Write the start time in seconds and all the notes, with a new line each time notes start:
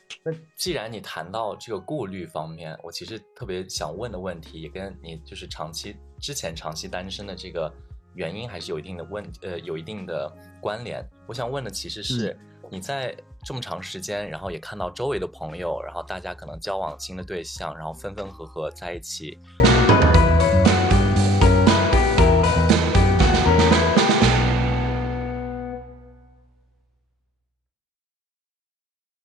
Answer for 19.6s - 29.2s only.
Already playing: B1
19.63 A#3 F#4, snare
19.89 D#4 B4, mid tom
20.02 floor tom
20.14 E2 E4 B4, kick, closed hi-hat
20.40 E4 C#5, closed hi-hat
20.53 F#2
20.65 B3 F#4, snare, closed hi-hat
20.90 G2 B3 G4, kick, closed hi-hat
21.16 G2, closed hi-hat
21.41 F#2 C#4 A#4, kick, closed hi-hat
21.67 E4 B4, snare, closed hi-hat
21.92 B3 G4, kick, open hi-hat
22.18 E2 E4 A#4, kick, closed hi-hat
22.43 D#4 B4, closed hi-hat
22.56 E2
22.69 snare, closed hi-hat
22.95 F#2 B3 G4, kick, closed hi-hat
23.20 D#2 B3 F#4, kick, snare
23.33 snare
23.46 E2 C#4 A#4
23.58 snare
23.71 E4 B4, snare
23.97 B3 G4, snare
24.09 snare
24.21 B1 B3, snare, china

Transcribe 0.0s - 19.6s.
那既然你谈到这个顾虑方面，我其实特别想问的问题，也跟你就是长期之前长期单身的这个原因还是有一定的问呃有一定的关联。我想问的其实是你在这么长时间，然后也看到周围的朋友，然后大家可能交往新的对象，然后分分合合在一起，